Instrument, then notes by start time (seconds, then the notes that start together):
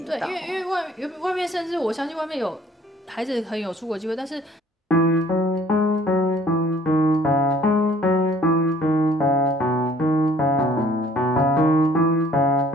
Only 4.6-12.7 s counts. grand piano
4.91 E3
5.29 F#3
5.70 G#3
6.07 F#3
6.47 E3
6.86 D#3
7.25 C#3
7.63 G#3
8.03 F#3
8.43 E3
8.81 D#3
9.20 C#3
9.60 B2
10.00 D#3
10.39 C#3
10.58 B2
10.77 A2
11.16 B2
11.36 C#3
11.57 D#3
11.95 E3
12.33 C#3